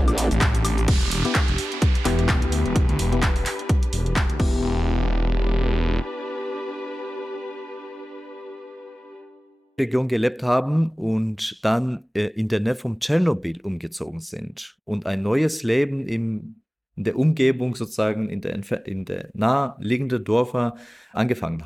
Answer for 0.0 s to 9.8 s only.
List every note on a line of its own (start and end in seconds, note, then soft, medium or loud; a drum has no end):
0.00 0.29 A1 loud
0.00 0.84 A3 medium
0.00 0.84 C4 medium
0.00 0.88 C4 medium
0.00 0.84 D4 medium
0.00 4.38 D4 medium
0.00 4.40 G4 medium
0.00 0.84 A4 medium
0.08 closed hi-hat medium
0.08 high woodblock medium
0.08 shaker soft
0.18 open hi-hat loud
0.18 shaker medium
0.31 0.39 A1 loud
0.31 closed hi-hat soft
0.31 shaker soft
0.41 0.86 A1 loud
0.41 kick loud
0.41 clap loud
0.41 closed hi-hat medium
0.41 shaker soft
0.55 closed hi-hat medium
0.55 shaker soft
0.65 open hi-hat loud
0.65 high woodblock medium
0.65 shaker medium
0.78 closed hi-hat soft
0.78 shaker soft
0.88 1.23 E1 loud
0.88 kick loud
0.88 closed hi-hat medium
0.88 crash medium
0.88 downlifter medium
1.01 closed hi-hat medium
1.11 open hi-hat loud
1.25 1.33 B3 medium
1.25 1.33 E4 medium
1.25 1.33 G4 medium
1.25 closed hi-hat soft
1.35 kick loud
1.35 clap loud
1.35 closed hi-hat medium
1.48 1.57 F1 medium
1.48 closed hi-hat medium
1.58 4.40 B4 medium
1.58 open hi-hat loud
1.72 closed hi-hat soft
1.82 kick loud
1.82 closed hi-hat medium
1.95 closed hi-hat soft
2.05 2.40 E1 loud
2.05 3.09 B3 loud
2.05 3.09 E4 medium
2.05 3.09 G4 loud
2.05 clap medium
2.05 open hi-hat loud
2.19 closed hi-hat soft
2.29 kick loud
2.29 clap loud
2.29 closed hi-hat medium
2.42 2.63 D2 medium
2.42 closed hi-hat medium
2.52 open hi-hat loud
2.65 2.87 E1 medium
2.65 closed hi-hat soft
2.76 kick loud
2.76 closed hi-hat medium
2.89 2.97 D2 medium
2.89 closed hi-hat medium
2.99 3.44 E1 medium
2.99 open hi-hat loud
3.12 3.20 B3 medium
3.12 3.20 E4 medium
3.12 3.20 G4 medium
3.12 closed hi-hat soft
3.22 kick loud
3.22 clap loud
3.22 closed hi-hat medium
3.36 open hi-hat medium
3.46 clap medium
3.46 open hi-hat loud
3.59 closed hi-hat soft
3.69 kick loud
3.69 closed hi-hat medium
3.83 closed hi-hat soft
3.93 4.27 E1 medium
3.93 open hi-hat loud
4.06 closed hi-hat soft
4.16 kick loud
4.16 clap loud
4.16 closed hi-hat medium
4.30 4.39 D2 medium
4.30 closed hi-hat soft
4.39 6.00 E1 medium
4.39 9.14 B3 medium
4.39 9.14 D4 medium
4.39 9.14 E4 medium
4.39 9.14 G4 medium
4.39 kick loud
4.39 crash medium
4.48 9.14 G4 medium
4.78 9.14 B4 medium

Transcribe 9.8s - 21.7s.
Region gelebt haben und dann äh, in der Nähe vom Tschernobyl umgezogen sind und ein neues Leben im, in der Umgebung sozusagen in der, in der naheliegenden Dörfer angefangen